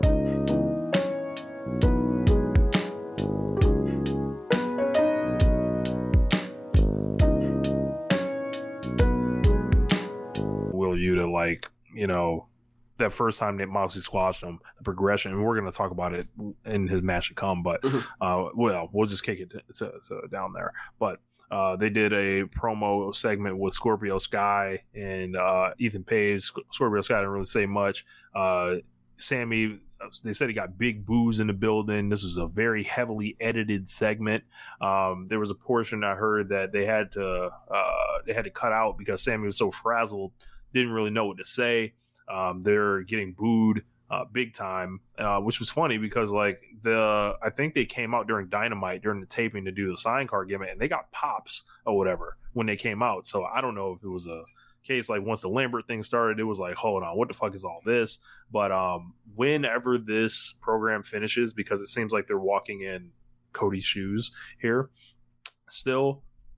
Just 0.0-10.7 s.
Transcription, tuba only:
X:1
M:4/4
L:1/16
Q:"Swing 16ths" 1/4=67
K:C#m
V:1 name="Tuba" clef=bass
C,,3 z4 B,,,4- B,,, z2 G,,,2 | C,,3 z4 B,,,4- B,,, z2 G,,,2 | C,,3 z4 B,,,4- B,,, z2 G,,,2 |]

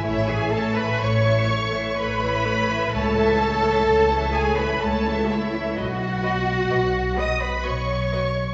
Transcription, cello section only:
X:1
M:3/4
L:1/16
Q:1/4=63
K:Alyd
V:1 name="Cello section"
E G A B c4 B4 | A6 G B A2 E2 | F6 d B c4 |]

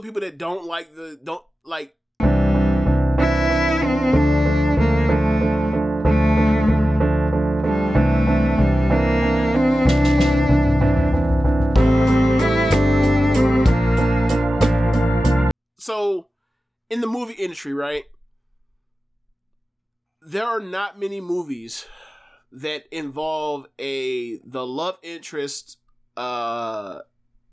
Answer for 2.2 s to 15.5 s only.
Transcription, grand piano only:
X:1
M:6/8
L:1/8
Q:3/8=63
K:Dm
V:1 name="Grand piano"
[E,CD] [E,CD] [E,CD] [E,CD] [E,CD] [E,CD] | [F,A,D] [F,A,D] [F,A,D] [F,A,D] [F,A,D] [F,A,D] | [F,A,D] [F,A,D] [F,A,D] [F,A,D] [F,A,D] [F,A,D] | [E,CD] [E,CD] [E,CD] [E,CD] [E,CD] [E,CD] |
[E,CD] [E,CD] [E,CD] [E,CD] [E,CD] [E,CD] | [G,A,C] [G,A,C] [G,A,C] [G,A,C] [G,A,C] [G,A,C] | [F,B,D] [F,B,D] [F,B,D] [F,B,D] [F,B,D] [F,B,D] |]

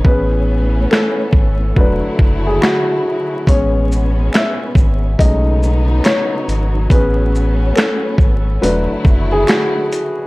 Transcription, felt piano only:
X:1
M:4/4
L:1/16
Q:"Swing 16ths" 1/4=70
K:A
V:1 name="Felt piano"
B4 A4 B3 G F3 z | c4 e4 ^d4 c4 | B4 A4 B3 G F3 z |]
V:2 name="Felt piano"
[B,CG]8 [F,A,D]6 z2 | [G,B,C]6 z2 [G,A,C^D]8 | [B,CG]6 z2 [F,A,D]2 z6 |]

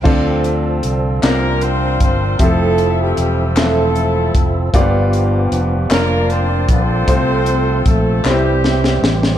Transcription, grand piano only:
X:1
M:6/8
L:1/8
Q:3/8=51
K:F
V:1 name="Grand piano"
[D,CFAd]3 [C,CFBd]3 | [F,CGAe]3 [F,CAe]3 | [G,,B,=B,FGd]3 [_B,DF_d]3 | [C,A,CFc]3 [C,G,CEc]3 |]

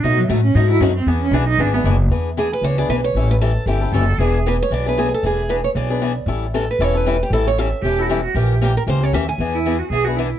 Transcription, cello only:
X:1
M:4/4
L:1/16
Q:"Swing" 1/4=231
K:Emix
V:1 name="Cello"
^D2 F,2 A,2 C2 D2 E2 C2 =C2 | B,2 C2 D2 ^D2 =D2 B,2 z4 | z16 | z12 A4 |
G3 z12 z | z16 | z16 | z8 =G3 F G2 F2 |
=G3 z12 z | z2 E4 F2 G2 F2 E4 |]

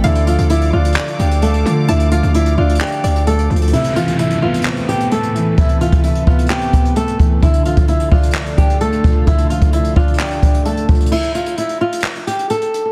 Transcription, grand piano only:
X:1
M:4/4
L:1/8
Q:1/4=130
K:Ddor
V:1 name="Grand piano"
D, F,2 D d D A, F, | D, F,2 D2 D A, F, | C, E,2 B, C B, A, E, | C, E,2 B, C B, A, E, |
D, F,2 D d D A, F, | D, F,2 D d D A, F, | z8 |]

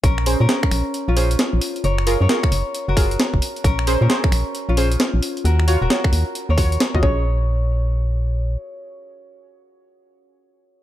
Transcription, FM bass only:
X:1
M:4/4
L:1/16
Q:"Swing 16ths" 1/4=133
K:Bbm
V:1 name="FM bass" clef=bass
B,,,3 B,, z2 B,,, z2 B,,,3 z B,,, z2 | G,,,3 G,, z2 G,,, z2 G,,,3 z G,,, z2 | B,,,3 B,, z2 B,,, z2 B,,,3 z B,,, z2 | E,,3 E,,, z2 E,, z2 E,,3 z E,, B,,,2- |
B,,,12 z4 | z16 |]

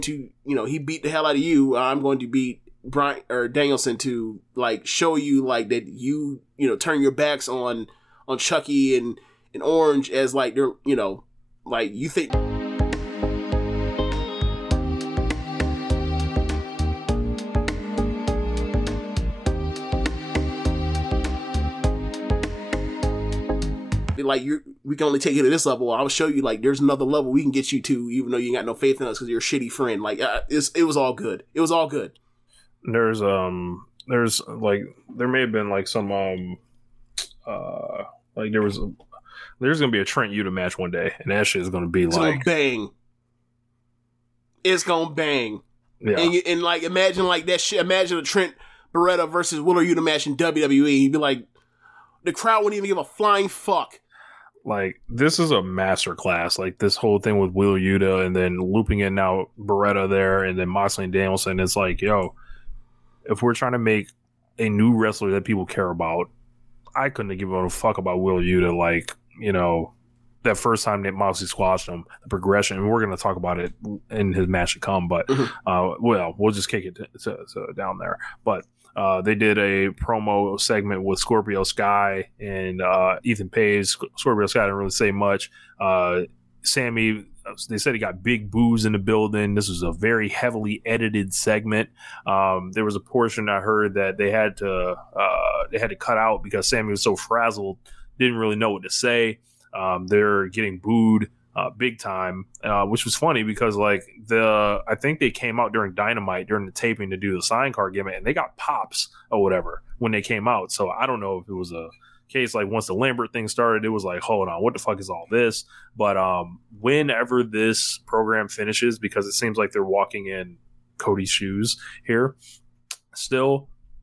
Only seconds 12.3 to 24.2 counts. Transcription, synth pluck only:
X:1
M:4/4
L:1/16
Q:"Swing 16ths" 1/4=101
K:Eb
V:1 name="Synth pluck"
[CEA]3 [CEA] z2 [CEA] z [CEA]3 [CEA] z4 | [CEG]3 [CEG] z2 [CEG] z [CEG]3 [CEG] z4 | [B,DA]3 [B,DA] z2 [B,DA] z [B,DA]3 [B,DA] z4 | [CEG]3 [CEG] z2 [CEG] z [CEG]3 [CEG] z4 |
[CEA]3 [CEA] z2 [CEA] z [CEA]3 [CEA] z4 |]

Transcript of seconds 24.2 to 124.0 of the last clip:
that like you we can only take you to this level. I'll show you like there's another level we can get you to, even though you got no faith in us because you're a shitty friend. Like uh, it was all good. It was all good. There's um there's like there may have been like some um uh like there was a, there's gonna be a Trent Yuta match one day, and that shit is gonna be it's like gonna bang. It's gonna bang. yeah. And, you- and like imagine like that shit. Imagine a Trent Beretta versus Wheeler Yuta match in WWE. He'd be like, the crowd wouldn't even give a flying fuck. like this is a master class. Like this whole thing with Will Yuta and then looping in now Beretta there and then Moxley and Danielson. It's like, yo, if we're trying to make a new wrestler that people care about, I couldn't have given a fuck about Will Yuta. Like, you know, that first time that Moxley squashed him, the progression, and we're going to talk about it in his match to come. But, Mhm. uh, well, we'll just kick it to, to, to down there. But uh, they did a promo segment with Scorpio Sky and uh, Ethan Page. Scorpio Sky didn't really say much. Uh, Sammy, they said he got big boos in the building. This was a very heavily edited segment. Um, there was a portion I heard that they had to uh, they had to cut out because Sammy was so frazzled, didn't really know what to say. Um, they're getting booed uh, big time, uh, which was funny because like the I think they came out during Dynamite during the taping to do the sign card gimmick, and they got pops or whatever when they came out. So I don't know if it was a case like once the Lambert thing started, it was like, hold on, what the fuck is all this? But um, whenever this program finishes, because it seems like they're walking in Cody's shoes here, still